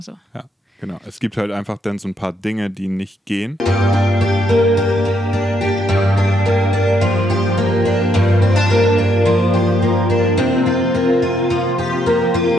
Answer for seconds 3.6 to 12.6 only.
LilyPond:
\new Staff \with { instrumentName = "Twelve-string acoustic guitar" } { \time 4/4 \key g \minor \tempo 4 = 107 <g, g'>8 d'8 g'8 bes8 g'8 bes8 d'8 g'8 | g,8 d'8 bes8 d'8 f8 g'8 bes8 d'8 | g,8 c'16 d'16 bes8 d'8 f8 g'8 bes8 d'8 | c8 f'8 bes8 f'8 f8 g'8 bes8 f'8 | }